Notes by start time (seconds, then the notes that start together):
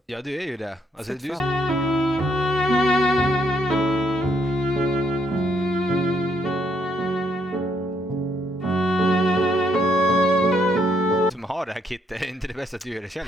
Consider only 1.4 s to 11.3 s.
Already playing: C#2 F#4
1.69 C#4 E4
2.18 D2 F#4
2.68 B3
3.18 C#2
3.70 A3 C#4 E4
4.21 C#2 F4
4.76 G#3 C#4
5.31 F#2 F4
5.89 C#3
6.44 A3 C#4 F#4
6.98 F#3
7.53 A3 C#4
8.09 C#3
8.64 F#2 F#4
8.99 F#3 A3 C#4
9.37 F#3 A3 C#4
9.73 F#3 A3 C#4 C#5
10.09 F#3 A3 C#4
10.42 F#3 A3 C#4
10.51 B4
10.75 F#3 A3 C#4 A4
11.11 F#3 A3 C#4